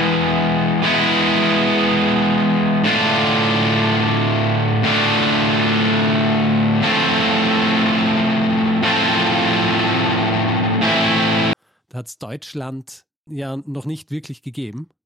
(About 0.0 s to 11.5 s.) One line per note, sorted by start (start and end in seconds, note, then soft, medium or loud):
0.00 0.82 E3 medium
0.00 0.82 G#3 medium
0.00 0.83 B3 medium
0.00 0.83 E4 medium
0.83 2.82 E3 soft
0.83 2.83 G#3 medium
0.83 2.83 B3 medium
0.83 2.84 E4 medium
2.84 4.83 A2 medium
2.84 4.83 D3 medium
2.84 4.85 A3 medium
2.84 4.86 D4 medium
2.84 4.87 F4 medium
4.83 6.82 A2 medium
4.83 6.82 D3 medium
4.83 6.84 A3 medium
4.83 6.85 D4 medium
4.83 6.86 F4 medium
6.82 8.82 A2 medium
6.82 8.81 F3 medium
6.82 8.84 A3 medium
6.82 8.85 C4 medium
6.86 8.83 F4 medium
8.83 10.80 A2 medium
8.83 10.81 F3 medium
8.83 10.81 A3 medium
8.83 10.82 C4 medium
8.83 10.82 F4 medium
10.81 11.53 A2 medium
10.81 11.53 E3 medium
10.81 11.53 A3 medium
10.81 11.53 C4 medium
10.81 11.53 E4 medium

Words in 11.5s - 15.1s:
da hat's Deutschland ja noch nicht wirklich gegeben,